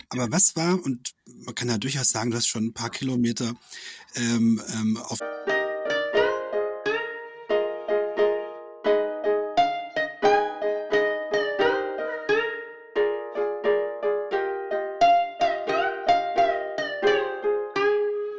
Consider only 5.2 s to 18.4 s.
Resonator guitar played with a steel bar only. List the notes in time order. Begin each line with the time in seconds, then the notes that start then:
Already playing: G5
5.49 D#5
5.90 D5
6.17 C5
6.86 A#4
9.57 F5
9.96 D#5
10.25 G#5
10.73 G5
10.93 D#5
11.33 D5
11.61 C5
12.13 A#4
12.29 A#4
13.42 G#4
15.01 F5
15.41 D#5
15.69 G5
16.08 F5
16.38 D#5
16.78 D5
17.07 C5
17.76 G#4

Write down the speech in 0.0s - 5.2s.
aber was war, und man kann ja durchaus sagen, du hast schon ein paar Kilometer ähm, ähm, auf